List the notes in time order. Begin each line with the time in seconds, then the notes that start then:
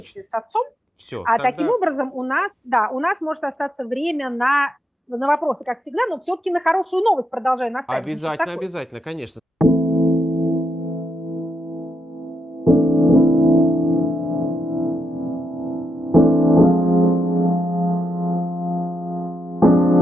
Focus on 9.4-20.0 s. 9.61 E3 A3
9.65 C4 E4
12.66 E3 A3 C4 D4
13.09 E3 A3
13.13 C4 E4
16.14 E3 A3 C4 D4
16.57 F3 G#3
16.61 C4 F4
19.62 F3 G#3 C4 D4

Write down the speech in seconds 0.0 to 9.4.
вместе с отцом. Все, а тогда... таким образом у нас, да, у нас может остаться время на на вопросы, как всегда, но все-таки на хорошую новость продолжаю настаивать. Обязательно, обязательно, конечно.